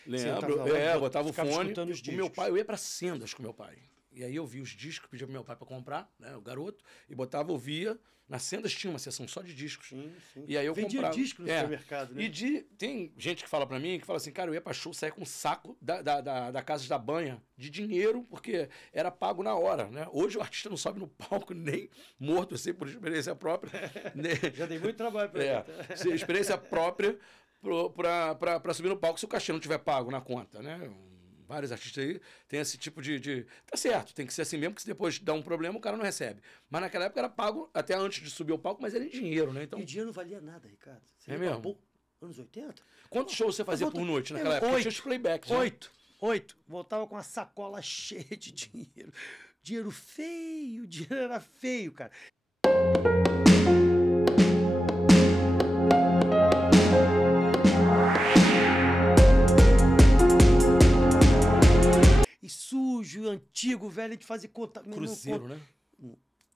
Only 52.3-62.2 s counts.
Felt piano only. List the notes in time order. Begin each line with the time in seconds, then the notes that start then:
52.64 C5
53.05 A#4
53.66 F4
55.91 F5
56.32 D#5
56.93 C5
59.17 C5
59.58 A#4
60.19 F4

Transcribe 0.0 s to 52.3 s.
Lembro, loja, é, bot- botava o fone. os O meu pai, eu ia pra sendas com meu pai. E aí eu vi os discos, pedia pro meu pai para comprar, né, o garoto, e botava, ouvia. Na sendas tinha uma seção só de discos. Sim, sim. E aí eu Vendia comprava. disco no É. supermercado, né? E de, tem gente que fala pra mim, que fala assim, cara, eu ia pra show, saia com um saco da, da, da, da Casas da Banha de dinheiro, porque era pago na hora, né? Hoje o artista não sobe no palco nem morto, sei por experiência própria. né? Já dei muito trabalho para É, experiência própria para subir no palco se o cachê não tiver pago na conta, né? Vários artistas aí têm esse tipo de, de. Tá certo, tem que ser assim mesmo, que se depois dá um problema, o cara não recebe. Mas naquela época era pago até antes de subir ao palco, mas era em dinheiro, né? Então, E o dinheiro não valia nada, Ricardo. Você É mesmo? Pô, Anos 80? quantos shows você fazia por noite naquela época? oito. Tinha os playbacks. né? Oito. Oito. Voltava com a sacola cheia de dinheiro. Dinheiro feio, dinheiro era feio, cara.